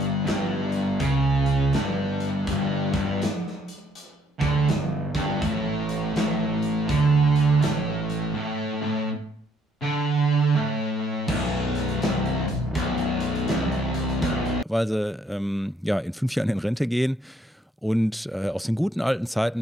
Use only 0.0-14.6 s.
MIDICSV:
0, 0, Header, 1, 4, 480
1, 0, Start_track
1, 0, Tempo, 734394
1, 1622, Time_signature, 4, 2, 24, 8
1, 9560, End_track
2, 0, Start_track
2, 0, Title_t, "Distorted electric guitar"
2, 0, Program_c, 0, 30
2, 0, Note_on_c, 0, 43, 99
2, 160, Note_off_c, 0, 43, 0
2, 168, Note_on_c, 0, 43, 98
2, 650, Note_off_c, 0, 43, 0
2, 652, Note_on_c, 0, 49, 104
2, 1131, Note_off_c, 0, 49, 0
2, 1133, Note_on_c, 0, 43, 109
2, 1612, Note_off_c, 0, 43, 0
2, 1618, Note_on_c, 0, 43, 104
2, 1909, Note_off_c, 0, 43, 0
2, 1917, Note_on_c, 0, 43, 99
2, 2092, Note_off_c, 0, 43, 0
2, 2877, Note_on_c, 0, 50, 119
2, 3053, Note_off_c, 0, 50, 0
2, 3066, Note_on_c, 0, 43, 80
2, 3306, Note_off_c, 0, 43, 0
2, 3367, Note_on_c, 0, 43, 95
2, 3538, Note_off_c, 0, 43, 0
2, 3545, Note_on_c, 0, 45, 102
2, 4018, Note_off_c, 0, 45, 0
2, 4026, Note_on_c, 0, 45, 110
2, 4495, Note_on_c, 0, 50, 111
2, 4499, Note_off_c, 0, 45, 0
2, 4973, Note_off_c, 0, 50, 0
2, 4976, Note_on_c, 0, 45, 109
2, 5444, Note_off_c, 0, 45, 0
2, 5452, Note_on_c, 0, 45, 108
2, 5750, Note_off_c, 0, 45, 0
2, 5764, Note_on_c, 0, 45, 102
2, 5937, Note_off_c, 0, 45, 0
2, 6416, Note_on_c, 0, 50, 100
2, 6894, Note_off_c, 0, 50, 0
2, 6896, Note_on_c, 0, 45, 108
2, 7373, Note_off_c, 0, 45, 0
2, 7377, Note_on_c, 0, 35, 110
2, 7853, Note_off_c, 0, 35, 0
2, 7856, Note_on_c, 0, 36, 107
2, 8152, Note_off_c, 0, 36, 0
2, 8155, Note_on_c, 0, 35, 72
2, 8301, Note_off_c, 0, 35, 0
2, 8329, Note_on_c, 0, 35, 113
2, 8809, Note_off_c, 0, 35, 0
2, 8820, Note_on_c, 0, 36, 120
2, 9285, Note_off_c, 0, 36, 0
2, 9287, Note_on_c, 0, 35, 105
2, 9560, Note_off_c, 0, 35, 0
2, 9560, End_track
3, 0, Start_track
3, 0, Title_t, "Fingered electric bass"
3, 0, Program_c, 1, 33
3, 0, Note_on_c, 1, 31, 101
3, 154, Note_off_c, 1, 31, 0
3, 184, Note_on_c, 1, 31, 90
3, 637, Note_off_c, 1, 31, 0
3, 657, Note_on_c, 1, 37, 90
3, 1113, Note_off_c, 1, 37, 0
3, 1140, Note_on_c, 1, 31, 101
3, 1594, Note_off_c, 1, 31, 0
3, 1619, Note_on_c, 1, 31, 95
3, 1901, Note_off_c, 1, 31, 0
3, 1919, Note_on_c, 1, 31, 97
3, 2086, Note_off_c, 1, 31, 0
3, 2885, Note_on_c, 1, 38, 93
3, 3050, Note_off_c, 1, 38, 0
3, 3063, Note_on_c, 1, 31, 83
3, 3343, Note_off_c, 1, 31, 0
3, 3364, Note_on_c, 1, 31, 98
3, 3529, Note_off_c, 1, 31, 0
3, 3546, Note_on_c, 1, 33, 101
3, 3997, Note_off_c, 1, 33, 0
3, 4027, Note_on_c, 1, 33, 85
3, 4478, Note_off_c, 1, 33, 0
3, 4506, Note_on_c, 1, 38, 96
3, 4958, Note_off_c, 1, 38, 0
3, 4989, Note_on_c, 1, 33, 96
3, 5439, Note_off_c, 1, 33, 0
3, 7376, Note_on_c, 1, 23, 98
3, 7833, Note_off_c, 1, 23, 0
3, 7863, Note_on_c, 1, 24, 85
3, 8144, Note_off_c, 1, 24, 0
3, 8166, Note_on_c, 1, 23, 75
3, 8330, Note_off_c, 1, 23, 0
3, 8335, Note_on_c, 1, 23, 90
3, 8792, Note_off_c, 1, 23, 0
3, 8824, Note_on_c, 1, 24, 108
3, 9276, Note_off_c, 1, 24, 0
3, 9296, Note_on_c, 1, 23, 102
3, 9560, Note_off_c, 1, 23, 0
3, 9560, End_track
4, 0, Start_track
4, 0, Title_t, "Drums"
4, 2, Note_on_c, 9, 42, 60
4, 67, Note_off_c, 9, 42, 0
4, 177, Note_on_c, 9, 42, 91
4, 186, Note_on_c, 9, 38, 108
4, 242, Note_off_c, 9, 42, 0
4, 251, Note_off_c, 9, 38, 0
4, 472, Note_on_c, 9, 42, 65
4, 537, Note_off_c, 9, 42, 0
4, 653, Note_on_c, 9, 42, 90
4, 654, Note_on_c, 9, 36, 101
4, 718, Note_off_c, 9, 42, 0
4, 720, Note_off_c, 9, 36, 0
4, 954, Note_on_c, 9, 42, 72
4, 1020, Note_off_c, 9, 42, 0
4, 1132, Note_on_c, 9, 42, 93
4, 1141, Note_on_c, 9, 38, 102
4, 1197, Note_off_c, 9, 42, 0
4, 1206, Note_off_c, 9, 38, 0
4, 1440, Note_on_c, 9, 42, 73
4, 1506, Note_off_c, 9, 42, 0
4, 1616, Note_on_c, 9, 36, 111
4, 1617, Note_on_c, 9, 42, 100
4, 1682, Note_off_c, 9, 36, 0
4, 1682, Note_off_c, 9, 42, 0
4, 1919, Note_on_c, 9, 36, 104
4, 1922, Note_on_c, 9, 42, 75
4, 1985, Note_off_c, 9, 36, 0
4, 1987, Note_off_c, 9, 42, 0
4, 2103, Note_on_c, 9, 42, 101
4, 2112, Note_on_c, 9, 38, 103
4, 2168, Note_off_c, 9, 42, 0
4, 2177, Note_off_c, 9, 38, 0
4, 2267, Note_on_c, 9, 38, 34
4, 2333, Note_off_c, 9, 38, 0
4, 2407, Note_on_c, 9, 42, 69
4, 2472, Note_off_c, 9, 42, 0
4, 2584, Note_on_c, 9, 42, 94
4, 2650, Note_off_c, 9, 42, 0
4, 2883, Note_on_c, 9, 36, 104
4, 2888, Note_on_c, 9, 42, 74
4, 2949, Note_off_c, 9, 36, 0
4, 2953, Note_off_c, 9, 42, 0
4, 3062, Note_on_c, 9, 42, 88
4, 3071, Note_on_c, 9, 38, 95
4, 3128, Note_off_c, 9, 42, 0
4, 3137, Note_off_c, 9, 38, 0
4, 3364, Note_on_c, 9, 36, 102
4, 3368, Note_on_c, 9, 42, 73
4, 3429, Note_off_c, 9, 36, 0
4, 3434, Note_off_c, 9, 42, 0
4, 3542, Note_on_c, 9, 36, 113
4, 3547, Note_on_c, 9, 42, 91
4, 3608, Note_off_c, 9, 36, 0
4, 3612, Note_off_c, 9, 42, 0
4, 3850, Note_on_c, 9, 42, 69
4, 3915, Note_off_c, 9, 42, 0
4, 4025, Note_on_c, 9, 42, 89
4, 4035, Note_on_c, 9, 38, 109
4, 4091, Note_off_c, 9, 42, 0
4, 4100, Note_off_c, 9, 38, 0
4, 4329, Note_on_c, 9, 42, 69
4, 4395, Note_off_c, 9, 42, 0
4, 4504, Note_on_c, 9, 36, 105
4, 4506, Note_on_c, 9, 42, 97
4, 4570, Note_off_c, 9, 36, 0
4, 4572, Note_off_c, 9, 42, 0
4, 4809, Note_on_c, 9, 42, 71
4, 4874, Note_off_c, 9, 42, 0
4, 4983, Note_on_c, 9, 42, 97
4, 4992, Note_on_c, 9, 38, 101
4, 5048, Note_off_c, 9, 42, 0
4, 5057, Note_off_c, 9, 38, 0
4, 5292, Note_on_c, 9, 42, 73
4, 5357, Note_off_c, 9, 42, 0
4, 7373, Note_on_c, 9, 49, 122
4, 7375, Note_on_c, 9, 36, 108
4, 7438, Note_off_c, 9, 49, 0
4, 7440, Note_off_c, 9, 36, 0
4, 7681, Note_on_c, 9, 42, 72
4, 7690, Note_on_c, 9, 38, 31
4, 7747, Note_off_c, 9, 42, 0
4, 7756, Note_off_c, 9, 38, 0
4, 7768, Note_on_c, 9, 42, 51
4, 7834, Note_off_c, 9, 42, 0
4, 7856, Note_on_c, 9, 42, 98
4, 7866, Note_on_c, 9, 38, 123
4, 7922, Note_off_c, 9, 42, 0
4, 7931, Note_off_c, 9, 38, 0
4, 8010, Note_on_c, 9, 42, 46
4, 8075, Note_off_c, 9, 42, 0
4, 8158, Note_on_c, 9, 42, 72
4, 8223, Note_off_c, 9, 42, 0
4, 8335, Note_on_c, 9, 42, 105
4, 8336, Note_on_c, 9, 36, 112
4, 8401, Note_off_c, 9, 36, 0
4, 8401, Note_off_c, 9, 42, 0
4, 8482, Note_on_c, 9, 42, 49
4, 8547, Note_off_c, 9, 42, 0
4, 8630, Note_on_c, 9, 42, 83
4, 8695, Note_off_c, 9, 42, 0
4, 8727, Note_on_c, 9, 42, 49
4, 8792, Note_off_c, 9, 42, 0
4, 8810, Note_on_c, 9, 42, 98
4, 8819, Note_on_c, 9, 38, 105
4, 8875, Note_off_c, 9, 42, 0
4, 8884, Note_off_c, 9, 38, 0
4, 8966, Note_on_c, 9, 42, 52
4, 9032, Note_off_c, 9, 42, 0
4, 9113, Note_on_c, 9, 42, 88
4, 9178, Note_off_c, 9, 42, 0
4, 9207, Note_on_c, 9, 42, 50
4, 9272, Note_off_c, 9, 42, 0
4, 9295, Note_on_c, 9, 42, 103
4, 9296, Note_on_c, 9, 36, 110
4, 9360, Note_off_c, 9, 42, 0
4, 9362, Note_off_c, 9, 36, 0
4, 9447, Note_on_c, 9, 42, 50
4, 9512, Note_off_c, 9, 42, 0
4, 9560, End_track
0, 0, End_of_file